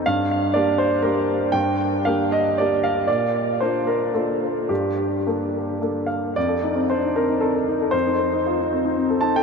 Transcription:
\new Staff \with { instrumentName = "Grand piano" } { \time 3/4 \key f \mixolydian \tempo 4 = 116 << { f''4 d''8 c''8 bes'4 | g''4 f''8 ees''8 d''8 f''8 | d''4 c''8 bes'8 a'4 | g'2~ g'8 f''8 |
d''4 c''8 bes'8 a'4 | c''2 r8 a''16 g''16 | } \\ { g,4 <bes d' g'>4 <bes d' g'>4 | g,4 <bes d' g'>4 <bes d' g'>4 | bes,4 <bes d' f'>4 <bes d' f'>4 | g,4 <bes d' a'>4 <bes d' a'>4 |
f,16 a'16 ees'16 c'16 d'16 ees'16 c'16 ees'16 c'16 a'16 ees'16 a'16 | f,16 ees'16 c'16 ees'16 f'16 ees'16 c'16 ees'16 c'16 a'16 ees'16 a'16 | } >> }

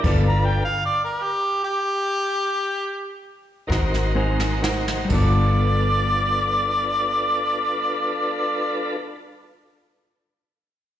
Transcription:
<<
  \new Staff \with { instrumentName = "Harmonica" } { \time 12/8 \key g \mixolydian \tempo 4. = 41 << { d''1~ d''4 r4 | d''1. | } \\ { r16 bes''16 g''16 f''16 d''16 bes'16 g'8 g'2 r2 | r1. | } >> }
  \new Staff \with { instrumentName = "Grand piano" } { \time 12/8 \key g \mixolydian <f' a' b' d''>8 r1 <ees' ges' bes' c''>8 <ees' ges' bes' c'' aes''>8 <ees' ges' bes' c'' ges''>8 | <d' f' a' b'>1. | }
  \new Staff \with { instrumentName = "Tonewheel organ" } { \time 12/8 \key g \mixolydian <d' f' a' b'>4 r2. r8 <ees' ges' bes' c''>4. | <d' f' a' b'>1. | }
  \new Staff \with { instrumentName = "Clean electric guitar" } { \time 12/8 \key g \mixolydian <g b f' a'>8 r1 <c' ges' bes'>8 <aes c' ges' bes'>8 r8 | <g b f' a'>1. | }
  \new Staff \with { instrumentName = "Fingered electric bass" } { \clef bass \time 12/8 \key g \mixolydian g,,4 r2. r8 aes,,4. | g,,1. | }
  \new DrumStaff \with { instrumentName = "Drums" } \drummode { \time 12/8 <cymc hh bd>4. r4. r4. <bd sn>16 sn8 sn16 sn16 sn16 | <cymc bd>4. r4. r4. r4. | }
>>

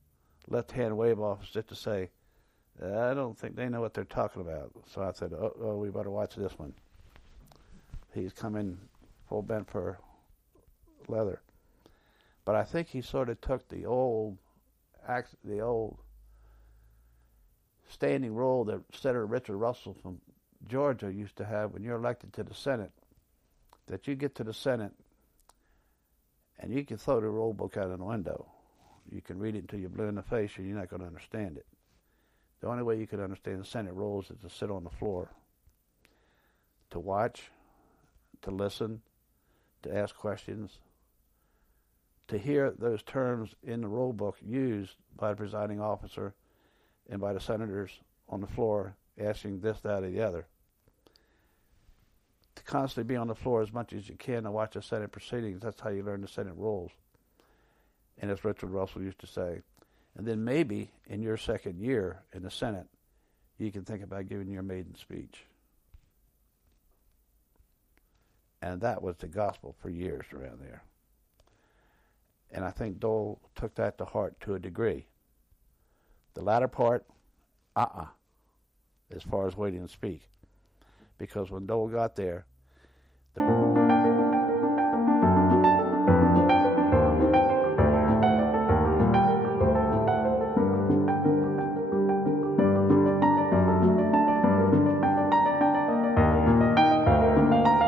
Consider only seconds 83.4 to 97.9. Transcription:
<<
  \new Staff \with { instrumentName = "Grand piano" } { \time 6/8 \key g \minor \tempo 4. = 68 bes'16 d'16 bes16 g''16 bes'16 d'16 g''16 bes'16 d'16 g''16 bes'16 d'16 | a'16 d'16 fis16 a''16 a'16 d'16 b'16 d'16 f16 g''16 b'16 d'16 | c''16 g'16 ees16 g''16 c''16 g'16 d''16 a'16 a,16 fis''16 d''16 a'16 | bes'16 g'16 bes,16 g''16 bes'16 g'16 c''16 a'16 a,16 fis''16 c''16 a'16 |
bes'16 g'16 d16 g''16 bes'16 g'16 g''16 bes'16 g'16 g''16 bes'16 g'16 | d''16 g'16 d16 d''16 bes''16 d''16 d''16 a'16 fis16 d''16 a''16 d''16 | d''16 bes'16 r16 d''16 g''16 d''16 bes''16 d''16 g''16 d''16 ees''16 d''16 | ees''16 bes'16 bes,16 ees''16 g''16 ees''16 f''16 bes'16 d16 f''16 bes''16 f''16 | }
  \new Staff \with { instrumentName = "Grand piano" } { \clef bass \time 6/8 \key g \minor bes,8 d'8 bes8 r4 bes8 | fis,8 d'8 r8 f,8 d'8 r8 | ees,8 c'8 r8 d,8 a8 r8 | ees,8 g8 r8 d,8 a8 r8 |
g,8 g8 d8 r8 g8 d8 | g,8 g8 d'8 fis,8 a8 d'8 | g,8 d8 d'8 r8 d'8 bes8 | ees,8 bes8 ees'8 d,8 bes8 r8 | }
>>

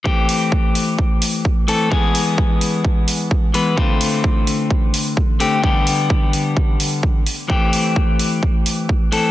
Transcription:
<<
  \new Staff \with { instrumentName = "Clean electric guitar" } { \time 4/4 \key a \minor \tempo 4 = 129 <e a c' g'>2.~ <e a c' g'>8 <e a c' a'>8 | <e gis b gis'>2.~ <e gis b gis'>8 <e gis b b'>8 | <d a c' f'>2.~ <d a c' f'>8 <d a c' g'>8 | <d g b g'>2.~ <d g b g'>8 r8 |
<e a c' g'>2.~ <e a c' g'>8 <e a c' a'>8 | }
  \new DrumStaff \with { instrumentName = "Drums" } \drummode { \time 4/4 bd8 hho8 bd8 hho8 bd8 hho8 bd8 hho8 | bd8 hho8 bd8 hho8 bd8 hho8 bd8 hho8 | bd8 hho8 bd8 hho8 bd8 hho8 bd8 hho8 | bd8 hho8 bd8 hho8 bd8 hho8 bd8 hho8 |
bd8 hho8 bd8 hho8 bd8 hho8 bd8 hho8 | }
>>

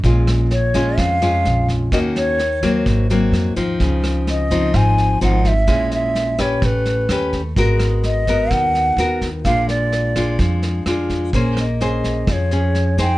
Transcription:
<<
  \new Staff \with { instrumentName = "Bansuri" } { \time 4/4 \key bes \phrygian \tempo 4 = 128 r4 des''4 f''4. r8 | ees''8 des''4. r2 | r4 ees''4 aes''4 ges''8 fes''8~ | fes''8 fes''4 des''8 b'4. r8 |
r4 ees''4 ges''4. r8 | f''8 d''4. r2 | \key bes \minor r8 ees''4. des''4. g''8 | }
  \new Staff \with { instrumentName = "Grand piano" } { \time 4/4 \key bes \phrygian r1 | r1 | r1 | r1 |
r1 | r1 | \key bes \minor r4 aes'2. | }
  \new Staff \with { instrumentName = "Nylon-string guitar" } { \time 4/4 \key bes \phrygian << { <aes des' f'>4 r8 <aes des' f'>4 <aes des' f'>4. | <bes des' ges'>4 r8 <ges bes c'>4 <ges bes c'>4 <f c' ees'>8~ | <f c' ees'>4. <f c' ees'>4. <f c' ees'>8 r8 | <aes des' fes'>4. <des' g' ces''>4. <cis' g' b'>8 r8 |
<ces' ges' bes'>4. <ces' ges' bes'>4. <ces' ges' bes'>8 r8 | <aes d' f'>4. <aes d' f'>4. <aes d' f'>4 | \key bes \minor <des' aes' c''>8 r8 <des' aes' c''>4. <des' aes'>4 <ees' aes' c''>8 | } \\ { bes,2 f,2 | ees2 aes,2 | des2 aes,2 | bes,2 a2 |
aes2 ees2 | bes,2 f2 | bes2 f2 | } >> }
  \new Staff \with { instrumentName = "Upright bass" } { \clef bass \time 4/4 \key bes \phrygian bes,,2 f,4 bes,,4 | ees,2 aes,,4 f,8 ees,8 | des,2 aes,,4 aes,,4 | bes,,2 a,,4 ees,4 |
aes,,2 ees,4 ees,4 | bes,,2 f,4 f,4 | \key bes \minor bes,,2 f,2 | }
  \new DrumStaff \with { instrumentName = "Drums" } \drummode { \time 4/4 <bd sn>8 <ss sn>8 sn8 <bd sn>8 <bd ss sn>8 sn8 sn8 <bd sn>8 | <bd ss sn>8 sn8 sn8 <bd ss sn>8 <bd sn>8 sn8 <ss sn>8 <bd sn>8 | <bd sn>8 <ss sn>8 sn8 <bd sn>8 <bd ss sn>8 sn8 sn8 <bd sn>8 | <bd ss sn>8 sn8 sn8 <bd ss sn>8 <bd sn>8 sn8 <ss sn>8 <bd sn>8 |
<bd sn>8 <ss sn>8 sn8 <bd sn>8 <bd ss sn>8 sn8 sn8 <bd sn>8 | <bd ss sn>8 sn8 sn8 <bd ss sn>8 <bd sn>8 sn8 <ss sn>8 <bd sn>8 | <bd sn>8 <ss sn>8 sn8 <bd sn>8 <bd ss sn>8 sn8 sn8 <bd sn>8 | }
>>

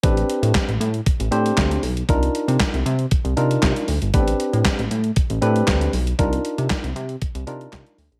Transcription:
<<
  \new Staff \with { instrumentName = "Tine electric piano" } { \time 4/4 \key c \lydian \tempo 4 = 117 <c' d' g' b'>4. r4 <c' d' g' c''>4 r8 | <d' ees' f' bes'>4. r4 <d' ees' f' bes'>4 r8 | <b c' d' g' b'>4. r4 <c' d' g' b'>4 r8 | <d' ees' f' bes'>4. r4 <d' ees' f' bes'>4 r8 | }
  \new Staff \with { instrumentName = "Analog synth bass" } { \clef bass \time 4/4 \key c \lydian a,,8 r16 a,16 r16 a,,16 a,8 r16 a,,16 a,8 d,8 b,,8 | c,8 r16 c16 r16 c,16 c8 r16 c,16 c8 c16 r16 d,16 g,,16 | a,,8 r16 a,16 r16 a,,16 a,8 r16 a,,16 a,8 d,8 b,,8 | c,8 r16 c16 r16 c,16 c8 r16 c,16 c8 c16 r16 d,16 bes,,16 | }
  \new DrumStaff \with { instrumentName = "Drums" } \drummode { \time 4/4 <hh bd>16 hh16 hh16 hh16 <hc hh bd sn>16 hh16 hh16 hh16 <hh bd>16 hh16 hh16 hh16 <hc hh bd sn>16 hh16 hho16 hh16 | <hh bd>16 hh16 hh16 hh16 <hc hh bd sn>16 hh16 hh16 hh16 <hh bd>16 hh16 hh16 hh16 <hc hh bd sn>16 hh16 hho16 hh16 | <hh bd>16 hh16 hh16 hh16 <hc hh bd sn>16 hh16 hh16 hh16 <hh bd>16 hh16 hh16 hh16 <hc hh bd sn>16 hh16 hho16 hh16 | <hh bd>16 hh16 hh16 hh16 <hc hh bd sn>16 hh16 hh16 hh16 <hh bd>16 hh16 hh16 hh16 <hc hh bd sn>16 hh16 hho16 hh16 | }
>>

